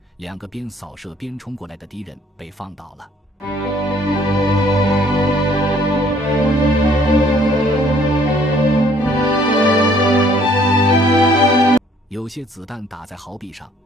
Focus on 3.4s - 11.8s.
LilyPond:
<<
  \new Staff \with { instrumentName = "Violin section" } { \time 3/4 \key g \major \tempo 4 = 65 b'2. | c''2. | d''4. a''8 g''4 | }
  \new Staff \with { instrumentName = "Violin section" } { \time 3/4 \key g \major g16 b16 d'16 g'16 d'16 b16 g16 b16 d'16 g'16 d'16 b16 | a16 c'16 d'16 fis'16 d'16 c'16 a16 c'16 d'16 fis'16 d'16 c'16 | <g' b'>4 <g' b'>2 | }
  \new Staff \with { instrumentName = "Viola section" } { \time 3/4 \key g \major << { r2. | r2. | d'4 b4 e'8 d'8 | } \\ { d'2.~ | d'2. | b8 a8 g8 b4. | } >> }
  \new Staff \with { instrumentName = "Cello section" } { \clef bass \time 3/4 \key g \major g,2. | d,2. | g,2. | }
  \new Staff \with { instrumentName = "Double bass section" } { \clef bass \time 3/4 \key g \major g,,2. | d,2. | g,,4 r2 | }
>>